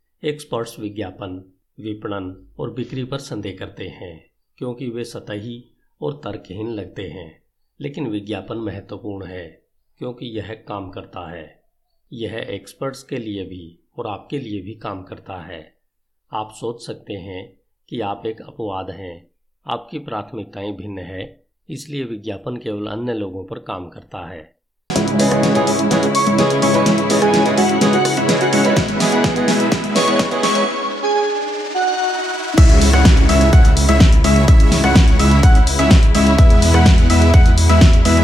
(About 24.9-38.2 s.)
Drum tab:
CC |----------------|----------------|----------------|----------------|
HH |xxoxxxoxxxoxxxox|xxoxxxoxxxoxxxox|xxoxxxoxxxoxxxox|----------------|
SD |o--ro---o---o---|o--ro---o-r-o---|o-o-o-o-o-o-o-o-|----------------|
BD |----------------|----------------|o---o---o---o---|----------------|

CC |x---------------|----------------|----------------|
HH |xxoxxxoxxxoxxxox|xxoxxxoxxxoxxxox|xxoxxxoxxxoxxxox|
SD |---ro-------o---|--oro-------o---|---ro-------o---|
BD |o---o---o---o---|o---o---o---o---|o---o---o---o---|